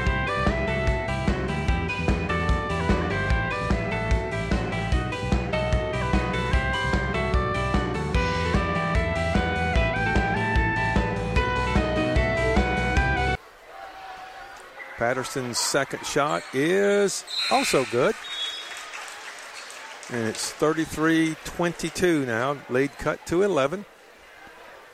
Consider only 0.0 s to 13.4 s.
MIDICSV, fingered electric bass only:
0, 0, Header, 1, 2, 480
1, 0, Start_track
1, 0, Key_signature, 1, "minor"
1, 0, Tempo, 402955
1, 82, Time_signature, 4, 2, 24, 8
1, 15906, End_track
2, 0, Start_track
2, 0, Title_t, "Fingered electric bass"
2, 0, Program_c, 0, 33
2, 80, Note_on_c, 0, 36, 106
2, 278, Note_off_c, 0, 36, 0
2, 441, Note_on_c, 0, 36, 81
2, 540, Note_off_c, 0, 36, 0
2, 559, Note_on_c, 0, 36, 78
2, 758, Note_off_c, 0, 36, 0
2, 803, Note_on_c, 0, 36, 93
2, 1099, Note_off_c, 0, 36, 0
2, 1285, Note_on_c, 0, 36, 79
2, 1482, Note_off_c, 0, 36, 0
2, 1529, Note_on_c, 0, 36, 76
2, 1725, Note_off_c, 0, 36, 0
2, 1772, Note_on_c, 0, 38, 85
2, 1967, Note_off_c, 0, 38, 0
2, 2011, Note_on_c, 0, 40, 100
2, 2207, Note_off_c, 0, 40, 0
2, 2370, Note_on_c, 0, 40, 80
2, 2468, Note_off_c, 0, 40, 0
2, 2489, Note_on_c, 0, 40, 85
2, 2686, Note_off_c, 0, 40, 0
2, 2730, Note_on_c, 0, 40, 86
2, 3026, Note_off_c, 0, 40, 0
2, 3215, Note_on_c, 0, 40, 85
2, 3411, Note_off_c, 0, 40, 0
2, 3457, Note_on_c, 0, 40, 76
2, 3652, Note_off_c, 0, 40, 0
2, 3697, Note_on_c, 0, 31, 77
2, 3892, Note_off_c, 0, 31, 0
2, 3937, Note_on_c, 0, 33, 94
2, 4133, Note_off_c, 0, 33, 0
2, 4303, Note_on_c, 0, 33, 87
2, 4398, Note_off_c, 0, 33, 0
2, 4418, Note_on_c, 0, 33, 90
2, 4614, Note_off_c, 0, 33, 0
2, 4665, Note_on_c, 0, 33, 97
2, 4957, Note_off_c, 0, 33, 0
2, 5147, Note_on_c, 0, 33, 84
2, 5341, Note_off_c, 0, 33, 0
2, 5383, Note_on_c, 0, 33, 76
2, 5578, Note_off_c, 0, 33, 0
2, 5628, Note_on_c, 0, 33, 86
2, 5822, Note_off_c, 0, 33, 0
2, 5863, Note_on_c, 0, 35, 95
2, 6059, Note_off_c, 0, 35, 0
2, 6226, Note_on_c, 0, 35, 78
2, 6322, Note_off_c, 0, 35, 0
2, 6344, Note_on_c, 0, 35, 77
2, 6540, Note_off_c, 0, 35, 0
2, 6586, Note_on_c, 0, 35, 85
2, 6880, Note_off_c, 0, 35, 0
2, 7072, Note_on_c, 0, 35, 88
2, 7265, Note_off_c, 0, 35, 0
2, 7310, Note_on_c, 0, 35, 70
2, 7504, Note_off_c, 0, 35, 0
2, 7546, Note_on_c, 0, 35, 78
2, 7742, Note_off_c, 0, 35, 0
2, 7786, Note_on_c, 0, 36, 104
2, 7982, Note_off_c, 0, 36, 0
2, 8147, Note_on_c, 0, 36, 87
2, 8244, Note_off_c, 0, 36, 0
2, 8260, Note_on_c, 0, 36, 83
2, 8459, Note_off_c, 0, 36, 0
2, 8509, Note_on_c, 0, 36, 85
2, 8704, Note_off_c, 0, 36, 0
2, 8740, Note_on_c, 0, 35, 84
2, 8939, Note_off_c, 0, 35, 0
2, 8991, Note_on_c, 0, 35, 88
2, 9185, Note_off_c, 0, 35, 0
2, 9228, Note_on_c, 0, 35, 83
2, 9423, Note_off_c, 0, 35, 0
2, 9463, Note_on_c, 0, 38, 78
2, 9661, Note_off_c, 0, 38, 0
2, 9704, Note_on_c, 0, 40, 94
2, 9901, Note_off_c, 0, 40, 0
2, 9946, Note_on_c, 0, 40, 86
2, 10142, Note_off_c, 0, 40, 0
2, 10183, Note_on_c, 0, 40, 81
2, 10380, Note_off_c, 0, 40, 0
2, 10429, Note_on_c, 0, 52, 91
2, 10624, Note_off_c, 0, 52, 0
2, 10659, Note_on_c, 0, 40, 97
2, 10858, Note_off_c, 0, 40, 0
2, 10907, Note_on_c, 0, 40, 72
2, 11102, Note_off_c, 0, 40, 0
2, 11143, Note_on_c, 0, 40, 77
2, 11340, Note_off_c, 0, 40, 0
2, 11388, Note_on_c, 0, 40, 85
2, 11583, Note_off_c, 0, 40, 0
2, 11621, Note_on_c, 0, 33, 106
2, 11818, Note_off_c, 0, 33, 0
2, 11865, Note_on_c, 0, 33, 98
2, 12060, Note_off_c, 0, 33, 0
2, 12104, Note_on_c, 0, 33, 86
2, 12299, Note_off_c, 0, 33, 0
2, 12340, Note_on_c, 0, 45, 90
2, 12537, Note_off_c, 0, 45, 0
2, 12577, Note_on_c, 0, 33, 89
2, 12775, Note_off_c, 0, 33, 0
2, 12820, Note_on_c, 0, 33, 76
2, 13016, Note_off_c, 0, 33, 0
2, 13061, Note_on_c, 0, 33, 82
2, 13256, Note_off_c, 0, 33, 0
2, 13295, Note_on_c, 0, 33, 95
2, 13493, Note_off_c, 0, 33, 0
2, 13532, Note_on_c, 0, 35, 98
2, 13730, Note_off_c, 0, 35, 0
2, 13772, Note_on_c, 0, 35, 97
2, 13970, Note_off_c, 0, 35, 0
2, 14010, Note_on_c, 0, 35, 80
2, 14252, Note_on_c, 0, 47, 101
2, 14269, Note_off_c, 0, 35, 0
2, 14449, Note_off_c, 0, 47, 0
2, 14488, Note_on_c, 0, 35, 96
2, 14686, Note_off_c, 0, 35, 0
2, 14737, Note_on_c, 0, 35, 88
2, 14931, Note_off_c, 0, 35, 0
2, 14972, Note_on_c, 0, 35, 82
2, 15168, Note_off_c, 0, 35, 0
2, 15214, Note_on_c, 0, 35, 96
2, 15408, Note_off_c, 0, 35, 0
2, 15447, Note_on_c, 0, 36, 103
2, 15643, Note_off_c, 0, 36, 0
2, 15679, Note_on_c, 0, 36, 93
2, 15878, Note_off_c, 0, 36, 0
2, 15906, End_track
0, 0, End_of_file